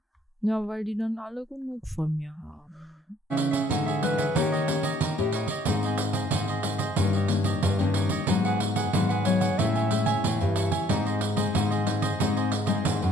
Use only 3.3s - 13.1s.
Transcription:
Already playing: nylon-string guitar C#3 E3 G#3 D#4
3.37 muted cavaquinho stroke, pandeiro
3.51 cavaquinho G#4 C#5 E5, pandeiro
3.69 nylon-string guitar G#2 D3 E3 G#3 D#4, cavaquinho D#4 G#4 C#5 E5, pandeiro
3.86 cavaquinho G#4 C#5 E5, pandeiro
4.02 nylon-string guitar E3 G#3 D#4, clarinet B4, pandeiro
4.18 cavaquinho G#4 C#5 E5, pandeiro
4.35 nylon-string guitar D#3 A#3 C#4 G4, cavaquinho D#4 G4 C#5 D#5, clarinet C#5, pandeiro
4.52 cavaquinho G4 C#5 D#5, pandeiro
4.67 nylon-string guitar A#3 C#4 G4, muted cavaquinho stroke, pandeiro
4.83 cavaquinho G4 C#5 D#5, pandeiro
5.00 nylon-string guitar D#3, pandeiro
5.18 nylon-string guitar A2 C#4 G4, pandeiro
5.32 cavaquinho D#4 G4 C#5 D#5, pandeiro
5.48 cavaquinho G4 C#5 D#5, pandeiro
5.65 nylon-string guitar G#2 D#3 G#3 C4, cavaquinho D#4 G#4 C5 D#5, pandeiro
5.83 cavaquinho G#4 C5 D#5, pandeiro
5.98 muted cavaquinho stroke, pandeiro
6.13 cavaquinho G#4 C5 D#5, pandeiro
6.31 nylon-string guitar G#2 D#3 G#3 C4, cavaquinho D#4 G#4 C5 D#5, pandeiro
6.48 cavaquinho G#4 C5 D#5, pandeiro
6.63 nylon-string guitar D#3 G#3 C4, pandeiro
6.78 cavaquinho G#4 C5 D#5, pandeiro
6.96 nylon-string guitar G2 D#3 A#3 C#4, cavaquinho D#4 G4 C#5 D#5, pandeiro
7.13 cavaquinho G4 C#5 D#5, pandeiro
7.28 nylon-string guitar D#3 A#3 C#4, muted cavaquinho stroke, pandeiro
7.44 cavaquinho G4 C#5 D#5, pandeiro
7.63 nylon-string guitar G2, pandeiro
7.78 nylon-string guitar G2 D#3 A#3 C#4, pandeiro
7.94 cavaquinho D#4 G4 C#5 D#5, pandeiro
8.09 cavaquinho G4 C#5 D#5, pandeiro
8.27 nylon-string guitar G#2 F#3 B3 D#4, cavaquinho D#4 G#4 B4 F#5, pandeiro
8.45 cavaquinho G#4 B4 F#5, pandeiro
8.60 muted cavaquinho stroke, pandeiro
8.76 cavaquinho G#4 B4 F#5, pandeiro
8.93 nylon-string guitar G#2 D#3 F#3 B3 D#4, cavaquinho D#4 G#4 B4 F#5, pandeiro
9.09 cavaquinho G#4 B4 F#5, pandeiro
9.25 nylon-string guitar F#3 B3 D#4, clarinet C#5, pandeiro
9.41 cavaquinho G#4 B4 F#5, pandeiro
9.58 nylon-string guitar A2 G#3 C#4 E4, cavaquinho A4 C#5 E5 G#5, clarinet E5, pandeiro
9.75 cavaquinho C#5 E5 G#5, pandeiro
9.90 nylon-string guitar G#3 C#4 E4, muted cavaquinho stroke, pandeiro
10.06 cavaquinho C#5 E5 G#5, pandeiro
10.24 nylon-string guitar A2 E3, pandeiro
10.41 nylon-string guitar G2 C#4 E4, pandeiro
10.56 cavaquinho A4 C#5 E5 G#5, pandeiro
10.71 cavaquinho C#5 E5 G#5, pandeiro
10.89 nylon-string guitar G#2 G#3 C4 D#4, cavaquinho D#4 G#4 C5 D#5, pandeiro
11.06 cavaquinho G#4 C5 D#5, pandeiro
11.21 muted cavaquinho stroke, pandeiro
11.36 nylon-string guitar G#3 C4 D#4, cavaquinho G#4 C5 D#5, pandeiro
11.54 nylon-string guitar G#2 D#3, cavaquinho D#4 G#4 C5 D#5, pandeiro
11.71 cavaquinho G#4 C5 D#5, pandeiro
11.86 nylon-string guitar G#3 C4 D#4, pandeiro
12.02 cavaquinho G#4 C5 D#5, pandeiro
12.19 nylon-string guitar G#2 G#3 C4 D#4, cavaquinho D#4 G#4 C5 D#5, pandeiro
12.36 cavaquinho G#4 C5 D#5, pandeiro
12.52 muted cavaquinho stroke, pandeiro
12.66 nylon-string guitar G#3 C4 D#4, cavaquinho G#4 C5 D#5, pandeiro
12.85 nylon-string guitar G#2 D#3, pandeiro
13.02 nylon-string guitar F#2, pandeiro

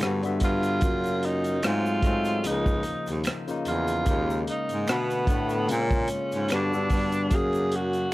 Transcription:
0.00 baritone saxophone G2, tine electric piano D3 G3 B3 F#4, finger snap, cross-stick, shaker
0.23 baritone saxophone G2, tine electric piano D3 G3 B3 E5, closed hi-hat, shaker
0.40 baritone saxophone G2, kick, closed hi-hat, shaker
0.44 tenor saxophone F4
0.63 closed hi-hat, shaker
0.81 baritone saxophone F#2, tine electric piano C#3 F#3 A#3, kick, closed hi-hat, shaker
0.85 tine electric piano F4
1.04 closed hi-hat, shaker
1.23 tenor saxophone D#4, closed hi-hat
1.44 closed hi-hat, shaker
1.63 baritone saxophone G#2, tine electric piano F#3 G#3 A3 C4, tenor saxophone F4, finger snap, cross-stick, closed hi-hat, shaker
1.86 shaker
2.02 baritone saxophone G#2, tine electric piano F#3 G#3 A3, kick, closed hi-hat, shaker
2.07 tine electric piano C4
2.25 closed hi-hat, shaker
2.44 baritone saxophone C#2, tine electric piano C#3 F3 A#3 D#4, tenor saxophone D#4, closed hi-hat, shaker
2.66 kick, shaker
2.83 baritone saxophone D#2, closed hi-hat, shaker
3.07 baritone saxophone D#2, closed hi-hat, shaker
3.24 finger snap, cross-stick, closed hi-hat, shaker
3.47 tine electric piano C#3 A#3 D#4 F4, closed hi-hat, shaker
3.65 baritone saxophone E2, tenor saxophone F4, closed hi-hat, shaker
3.88 closed hi-hat, shaker
4.06 baritone saxophone D#2, tine electric piano C#3 G#3 A#3 D#4, kick, closed hi-hat, shaker
4.30 shaker
4.47 tenor saxophone D#4, closed hi-hat
4.69 baritone saxophone G#2, closed hi-hat, shaker
4.87 baritone saxophone B2, tine electric piano D3 A3 B3 F#4, finger snap, cross-stick, closed hi-hat, shaker
4.91 tenor saxophone B3
5.10 closed hi-hat, shaker
5.27 baritone saxophone A2, tine electric piano D3 A3 B3 D4, kick, closed hi-hat, shaker
5.49 closed hi-hat, shaker
5.67 baritone saxophone A#2, tine electric piano C#3 G#3 A#3 F4, closed hi-hat, shaker
5.72 tenor saxophone C#4
5.91 kick, shaker
6.08 baritone saxophone G#2, closed hi-hat, shaker
6.32 baritone saxophone G#2, closed hi-hat, shaker
6.48 baritone saxophone G2, tine electric piano D3 G3 B3 F#4, finger snap, cross-stick, closed hi-hat, shaker
6.54 tenor saxophone D4
6.71 baritone saxophone G2, tine electric piano D3 G3 B3 A4, shaker
6.89 baritone saxophone G2, kick, open hi-hat, shaker
7.12 closed hi-hat, shaker
7.30 baritone saxophone F#2, tine electric piano C#3 F#3 A#3 F5, kick, closed hi-hat, shaker
7.35 tenor saxophone G#4
7.53 closed hi-hat, shaker
7.72 closed hi-hat
7.76 tenor saxophone F#4
7.93 closed hi-hat, shaker

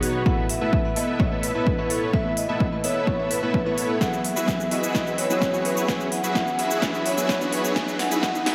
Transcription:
Already playing: clean electric guitar B2 F#3 B3 D#4 B4, supersaw synth B3 D#4 F#4 B4 C#5, riser
0.03 vibraphone F#4, open hi-hat
0.25 clean electric guitar A2 A3 B3 E4 B4, supersaw synth B3 E4 A4 B4 E5, vibraphone F#5, kick
0.49 vibraphone E5, open hi-hat
0.60 clean electric guitar A2 A3 B3 E4 B4, supersaw synth B3 E4 A4 B4 E5
0.73 kick
0.84 clean electric guitar A2 A3 B3 E4 B4
0.96 supersaw synth B3 E4 A4 B4 E5, vibraphone D#5, open hi-hat
1.19 clean electric guitar A2 A3 B3 E4 C#5, kick
1.31 supersaw synth B3 E4 A4 B4 E5
1.43 vibraphone B4, open hi-hat
1.54 clean electric guitar A2 A3 B3 E4 B4, supersaw synth B3 E4 A4 B4 E5
1.67 kick
1.78 clean electric guitar A2 A3 B3 E4 B4, supersaw synth B3 E4 A4 B4 C#5
1.90 vibraphone A4, open hi-hat
2.13 clean electric guitar A2 A3 B3 E4 B4, supersaw synth B3 E4 A4 B4 E5, vibraphone E5, kick
2.37 vibraphone D#5, open hi-hat
2.48 clean electric guitar A2 A3 B3 E4 B4, supersaw synth B3 E4 A4 B4 E5
2.60 kick
2.71 clean electric guitar A2 A3 B3 E4 B4
2.84 supersaw synth B3 E4 A4 B4 E5, vibraphone C#5, open hi-hat
3.07 clean electric guitar A2 A3 B3 E4 C#5, kick
3.19 supersaw synth B3 E4 A4 B4 E5
3.31 vibraphone B4, open hi-hat
3.42 clean electric guitar A2 A3 B3 E4 B4, supersaw synth B3 E4 A4 B4 E5
3.54 kick
3.65 clean electric guitar A2 A3 B3 E4 B4, supersaw synth B3 E4 A4 B4 C#5
3.78 vibraphone A4, open hi-hat
4.00 clean electric guitar F#3 B3 E4 G#4, supersaw synth E4 F#4 G#4 B4 E5, vibraphone F#5, kick, snare, shaker
4.13 shaker
4.25 vibraphone E5, open hi-hat
4.36 clean electric guitar F#3 B3 E4 G#4, supersaw synth E4 F#4 G#4 B4 E5, shaker
4.48 kick, snare, shaker
4.59 clean electric guitar F#3 B3 E4 G#4, shaker
4.71 supersaw synth E4 F#4 G#4 B4 E5, vibraphone D#5, open hi-hat
4.84 shaker
4.94 clean electric guitar F#3 B3 E4 B4, kick, snare, shaker
5.06 supersaw synth E4 F#4 G#4 B4 E5, shaker
5.18 vibraphone C#5, open hi-hat
5.29 clean electric guitar F#3 B3 E4 G#4, supersaw synth E4 F#4 G#4 B4 E5, shaker
5.42 kick, snare, shaker
5.53 clean electric guitar F#3 B3 E4 G#4, supersaw synth E4 F#4 G#4 B4 C#5, shaker
5.65 vibraphone B4, open hi-hat
5.77 shaker
5.88 clean electric guitar B3 E4 G#4, supersaw synth E4 F#4 G#4 B4, vibraphone G#5, kick, snare, shaker
6.01 shaker
6.12 vibraphone F#5, open hi-hat
6.23 clean electric guitar F#3 B3 E4 G#4, supersaw synth E4 F#4 G#4 B4 E5, shaker
6.35 kick, snare, shaker
6.46 clean electric guitar F#3 B3 E4 G#4, shaker
6.59 supersaw synth E4 F#4 G#4 B4 E5, vibraphone E5, open hi-hat
6.71 shaker
6.82 clean electric guitar F#3 B3 E4 B4, kick, snare, shaker
6.94 supersaw synth E4 F#4 G#4 B4 E5, shaker
7.06 vibraphone C#5, open hi-hat
7.17 clean electric guitar F#3 B3 E4 G#4, supersaw synth E4 F#4 G#4 B4 E5, shaker
7.29 kick, snare, shaker
7.40 clean electric guitar F#3 B3 E4 G#4, supersaw synth E4 F#4 G#4 B4 C#5, shaker
7.53 vibraphone B4, open hi-hat
7.65 shaker
7.75 clean electric guitar F#3 B3 E4 G#4, supersaw synth E4 F#4 G#4 E5, vibraphone G#5, kick, snare, shaker
7.88 shaker
7.99 vibraphone F#5, snare, open hi-hat
8.11 clean electric guitar F#3 B3 E4 G#4, supersaw synth E4 F#4 G#4 B4 E5, shaker
8.23 kick, snare, shaker
8.34 clean electric guitar F#3 B3 E4 G#4, shaker
8.46 supersaw synth E4 F#4 G#4 B4 E5, vibraphone E5, snare, open hi-hat

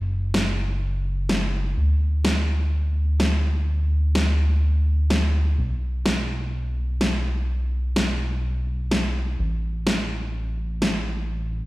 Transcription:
Already playing: analog synth bass F#1
0.34 snare
1.29 snare
1.77 analog synth bass D2
2.25 snare
3.20 snare
4.15 snare
5.10 snare
5.58 analog synth bass B1
6.06 snare
7.01 snare
7.96 snare
8.91 snare
9.39 analog synth bass A1
9.87 snare
10.82 snare

